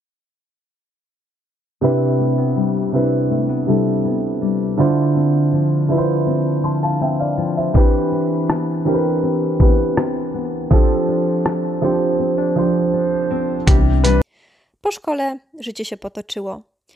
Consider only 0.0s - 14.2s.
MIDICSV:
0, 0, Header, 1, 5, 480
1, 0, Start_track
1, 0, Key_signature, 0, "major"
1, 0, Tempo, 740741
1, 1181, Time_signature, 4, 2, 24, 8
1, 9213, End_track
2, 0, Start_track
2, 0, Title_t, "Grand piano"
2, 0, Program_c, 0, 0
2, 1175, Note_on_c, 0, 48, 96
2, 1179, Note_on_c, 0, 60, 87
2, 1183, Note_on_c, 0, 62, 83
2, 1188, Note_on_c, 0, 64, 83
2, 1192, Note_on_c, 0, 71, 100
2, 1310, Control_c, 0, 64, 127
2, 1826, Note_off_c, 0, 48, 0
2, 1828, Note_off_c, 0, 60, 0
2, 1830, Note_off_c, 0, 62, 0
2, 1832, Note_off_c, 0, 64, 0
2, 1834, Note_off_c, 0, 71, 0
2, 1895, Note_on_c, 0, 48, 80
2, 1899, Note_on_c, 0, 60, 73
2, 1904, Note_on_c, 0, 62, 75
2, 1908, Note_on_c, 0, 64, 72
2, 1912, Note_on_c, 0, 71, 83
2, 2330, Note_off_c, 0, 48, 0
2, 2332, Note_off_c, 0, 60, 0
2, 2334, Note_off_c, 0, 62, 0
2, 2336, Note_off_c, 0, 64, 0
2, 2338, Note_off_c, 0, 71, 0
2, 2375, Note_on_c, 0, 48, 70
2, 2379, Note_on_c, 0, 60, 64
2, 2383, Note_on_c, 0, 62, 63
2, 2388, Note_on_c, 0, 64, 64
2, 2392, Note_on_c, 0, 69, 78
2, 3026, Note_off_c, 0, 48, 0
2, 3028, Note_off_c, 0, 60, 0
2, 3030, Note_off_c, 0, 62, 0
2, 3032, Note_off_c, 0, 64, 0
2, 3034, Note_off_c, 0, 69, 0
2, 3094, Note_on_c, 0, 50, 97
2, 3099, Note_on_c, 0, 62, 92
2, 3104, Note_on_c, 0, 64, 86
2, 3108, Note_on_c, 0, 65, 87
2, 3109, Control_c, 0, 64, 0
2, 3112, Note_on_c, 0, 72, 102
2, 3239, Control_c, 0, 64, 127
2, 3746, Note_off_c, 0, 50, 0
2, 3748, Note_off_c, 0, 62, 0
2, 3750, Note_off_c, 0, 64, 0
2, 3752, Note_off_c, 0, 65, 0
2, 3755, Note_off_c, 0, 72, 0
2, 3815, Note_on_c, 0, 50, 78
2, 3819, Note_on_c, 0, 62, 73
2, 3824, Note_on_c, 0, 64, 77
2, 3829, Note_on_c, 0, 65, 74
2, 3833, Note_on_c, 0, 71, 70
2, 3869, Note_off_c, 0, 71, 0
2, 3875, Note_on_c, 0, 72, 89
2, 4250, Note_off_c, 0, 50, 0
2, 4252, Note_off_c, 0, 62, 0
2, 4254, Note_off_c, 0, 64, 0
2, 4257, Note_off_c, 0, 65, 0
2, 4280, Note_off_c, 0, 72, 0
2, 4303, Note_on_c, 0, 84, 55
2, 4306, Note_on_c, 0, 81, 48
2, 4415, Note_off_c, 0, 81, 0
2, 4416, Note_off_c, 0, 84, 0
2, 4425, Note_on_c, 0, 81, 69
2, 4428, Note_on_c, 0, 77, 55
2, 4537, Note_off_c, 0, 81, 0
2, 4539, Note_off_c, 0, 77, 0
2, 4544, Note_on_c, 0, 79, 63
2, 4548, Note_on_c, 0, 76, 54
2, 4657, Note_off_c, 0, 79, 0
2, 4659, Note_off_c, 0, 76, 0
2, 4664, Note_on_c, 0, 77, 68
2, 4668, Note_on_c, 0, 74, 56
2, 4890, Note_off_c, 0, 77, 0
2, 4893, Note_off_c, 0, 74, 0
2, 4906, Note_on_c, 0, 76, 59
2, 4910, Note_on_c, 0, 72, 52
2, 5015, Note_on_c, 0, 52, 96
2, 5019, Note_on_c, 0, 60, 87
2, 5024, Note_on_c, 0, 62, 91
2, 5028, Note_on_c, 0, 67, 88
2, 5030, Control_c, 0, 64, 0
2, 5033, Note_on_c, 0, 71, 110
2, 5123, Control_c, 0, 64, 127
2, 5131, Note_off_c, 0, 76, 0
2, 5133, Note_off_c, 0, 72, 0
2, 5666, Note_off_c, 0, 52, 0
2, 5668, Note_off_c, 0, 60, 0
2, 5670, Note_off_c, 0, 62, 0
2, 5672, Note_off_c, 0, 67, 0
2, 5675, Note_off_c, 0, 71, 0
2, 5736, Note_on_c, 0, 52, 80
2, 5740, Note_on_c, 0, 60, 78
2, 5745, Note_on_c, 0, 62, 76
2, 5749, Note_on_c, 0, 67, 75
2, 5753, Note_on_c, 0, 70, 72
2, 5789, Note_off_c, 0, 70, 0
2, 5795, Note_on_c, 0, 71, 88
2, 6170, Note_off_c, 0, 52, 0
2, 6172, Note_off_c, 0, 60, 0
2, 6175, Note_off_c, 0, 62, 0
2, 6177, Note_off_c, 0, 67, 0
2, 6200, Note_off_c, 0, 71, 0
2, 6217, Note_on_c, 0, 52, 71
2, 6221, Note_on_c, 0, 60, 63
2, 6225, Note_on_c, 0, 62, 65
2, 6230, Note_on_c, 0, 67, 65
2, 6234, Note_on_c, 0, 71, 77
2, 6867, Note_off_c, 0, 52, 0
2, 6869, Note_off_c, 0, 60, 0
2, 6871, Note_off_c, 0, 62, 0
2, 6873, Note_off_c, 0, 67, 0
2, 6875, Note_off_c, 0, 71, 0
2, 6937, Note_on_c, 0, 53, 98
2, 6941, Note_on_c, 0, 60, 90
2, 6946, Note_on_c, 0, 62, 85
2, 6950, Control_c, 0, 64, 0
2, 6950, Note_on_c, 0, 67, 84
2, 6954, Note_on_c, 0, 69, 109
2, 7048, Control_c, 0, 64, 127
2, 7587, Note_off_c, 0, 53, 0
2, 7589, Note_off_c, 0, 60, 0
2, 7591, Note_off_c, 0, 62, 0
2, 7593, Note_off_c, 0, 67, 0
2, 7595, Note_off_c, 0, 69, 0
2, 7657, Note_on_c, 0, 53, 78
2, 7661, Note_on_c, 0, 60, 74
2, 7665, Note_on_c, 0, 62, 75
2, 7669, Note_on_c, 0, 67, 76
2, 7674, Note_on_c, 0, 72, 89
2, 8091, Note_off_c, 0, 53, 0
2, 8093, Note_off_c, 0, 60, 0
2, 8095, Note_off_c, 0, 62, 0
2, 8097, Note_off_c, 0, 67, 0
2, 8099, Note_off_c, 0, 72, 0
2, 8137, Note_on_c, 0, 53, 78
2, 8142, Note_on_c, 0, 60, 70
2, 8146, Note_on_c, 0, 62, 71
2, 8150, Note_on_c, 0, 67, 67
2, 8154, Note_on_c, 0, 72, 85
2, 8787, Note_off_c, 0, 53, 0
2, 8789, Note_off_c, 0, 60, 0
2, 8791, Note_off_c, 0, 62, 0
2, 8793, Note_off_c, 0, 67, 0
2, 8795, Note_off_c, 0, 72, 0
2, 8855, Note_on_c, 0, 67, 87
2, 8861, Note_on_c, 0, 52, 50
2, 8865, Note_on_c, 0, 59, 64
2, 8869, Control_c, 0, 64, 0
2, 8869, Note_on_c, 0, 62, 57
2, 8910, Note_off_c, 0, 67, 0
2, 8924, Note_off_c, 0, 59, 0
2, 8985, Control_c, 0, 64, 127
2, 9095, Note_on_c, 0, 71, 101
2, 9101, Note_off_c, 0, 62, 0
2, 9110, Note_on_c, 0, 62, 78
2, 9213, Note_off_c, 0, 52, 0
2, 9213, Note_off_c, 0, 62, 0
2, 9213, Note_off_c, 0, 71, 0
2, 9213, End_track
3, 0, Start_track
3, 0, Title_t, "Nylon-string guitar"
3, 0, Program_c, 1, 24
3, 1181, Note_on_c, 1, 48, 74
3, 1421, Note_on_c, 1, 57, 51
3, 1540, Note_off_c, 1, 57, 0
3, 1540, Note_on_c, 1, 59, 46
3, 1661, Note_on_c, 1, 55, 55
3, 1900, Note_on_c, 1, 64, 55
3, 2139, Note_off_c, 1, 59, 0
3, 2141, Note_on_c, 1, 57, 57
3, 2261, Note_off_c, 1, 57, 0
3, 2261, Note_on_c, 1, 59, 49
3, 2373, Note_off_c, 1, 55, 0
3, 2381, Note_on_c, 1, 55, 53
3, 2613, Note_off_c, 1, 59, 0
3, 2621, Note_on_c, 1, 59, 58
3, 2853, Note_off_c, 1, 55, 0
3, 2860, Note_on_c, 1, 55, 58
3, 3098, Note_off_c, 1, 48, 0
3, 3101, Note_on_c, 1, 50, 80
3, 3149, Note_off_c, 1, 55, 0
3, 3149, Note_off_c, 1, 59, 0
3, 3341, Note_on_c, 1, 60, 52
3, 3580, Note_on_c, 1, 53, 55
3, 3600, Note_off_c, 1, 64, 0
3, 3819, Note_on_c, 1, 64, 60
3, 4058, Note_off_c, 1, 60, 0
3, 4060, Note_on_c, 1, 60, 56
3, 4291, Note_off_c, 1, 53, 0
3, 4299, Note_on_c, 1, 53, 60
3, 4537, Note_off_c, 1, 60, 0
3, 4540, Note_on_c, 1, 60, 56
3, 4771, Note_off_c, 1, 53, 0
3, 4779, Note_on_c, 1, 53, 60
3, 5018, Note_off_c, 1, 53, 0
3, 5021, Note_off_c, 1, 50, 0
3, 5021, Note_on_c, 1, 52, 78
3, 5257, Note_off_c, 1, 64, 0
3, 5260, Note_off_c, 1, 60, 0
3, 5260, Note_on_c, 1, 60, 56
3, 5500, Note_on_c, 1, 59, 56
3, 5741, Note_on_c, 1, 67, 64
3, 5977, Note_off_c, 1, 60, 0
3, 5980, Note_on_c, 1, 60, 58
3, 6213, Note_off_c, 1, 59, 0
3, 6221, Note_on_c, 1, 59, 57
3, 6458, Note_off_c, 1, 60, 0
3, 6461, Note_on_c, 1, 60, 61
3, 6693, Note_off_c, 1, 59, 0
3, 6701, Note_on_c, 1, 59, 59
3, 6939, Note_off_c, 1, 52, 0
3, 6941, Note_on_c, 1, 53, 83
3, 6989, Note_off_c, 1, 59, 0
3, 6989, Note_off_c, 1, 67, 0
3, 7179, Note_off_c, 1, 60, 0
3, 7181, Note_on_c, 1, 62, 57
3, 7420, Note_on_c, 1, 60, 58
3, 7660, Note_on_c, 1, 69, 63
3, 7899, Note_off_c, 1, 62, 0
3, 7901, Note_off_c, 1, 60, 0
3, 7901, Note_on_c, 1, 60, 60
3, 8020, Note_off_c, 1, 60, 0
3, 8020, Note_on_c, 1, 62, 54
3, 8141, Note_on_c, 1, 60, 59
3, 8373, Note_off_c, 1, 62, 0
3, 8381, Note_on_c, 1, 62, 59
3, 8620, Note_off_c, 1, 60, 0
3, 8623, Note_on_c, 1, 60, 58
3, 8861, Note_off_c, 1, 53, 0
3, 8861, Note_on_c, 1, 48, 82
3, 8908, Note_off_c, 1, 69, 0
3, 8909, Note_off_c, 1, 62, 0
3, 9100, Note_on_c, 1, 55, 55
3, 9213, Note_off_c, 1, 48, 0
3, 9213, Note_off_c, 1, 55, 0
3, 9213, Note_off_c, 1, 60, 0
3, 9213, End_track
4, 0, Start_track
4, 0, Title_t, "808-style bass"
4, 0, Program_c, 2, 38
4, 8862, Note_on_c, 2, 36, 114
4, 9213, Note_off_c, 2, 36, 0
4, 9213, End_track
5, 0, Start_track
5, 0, Title_t, "Drums"
5, 5021, Note_on_c, 9, 36, 112
5, 5086, Note_off_c, 9, 36, 0
5, 5505, Note_on_c, 9, 37, 104
5, 5570, Note_off_c, 9, 37, 0
5, 6221, Note_on_c, 9, 36, 85
5, 6286, Note_off_c, 9, 36, 0
5, 6463, Note_on_c, 9, 37, 112
5, 6528, Note_off_c, 9, 37, 0
5, 6940, Note_on_c, 9, 36, 112
5, 7005, Note_off_c, 9, 36, 0
5, 7424, Note_on_c, 9, 37, 100
5, 7489, Note_off_c, 9, 37, 0
5, 8861, Note_on_c, 9, 36, 114
5, 8861, Note_on_c, 9, 42, 61
5, 8926, Note_off_c, 9, 36, 0
5, 8926, Note_off_c, 9, 42, 0
5, 9101, Note_on_c, 9, 42, 62
5, 9166, Note_off_c, 9, 42, 0
5, 9213, End_track
0, 0, End_of_file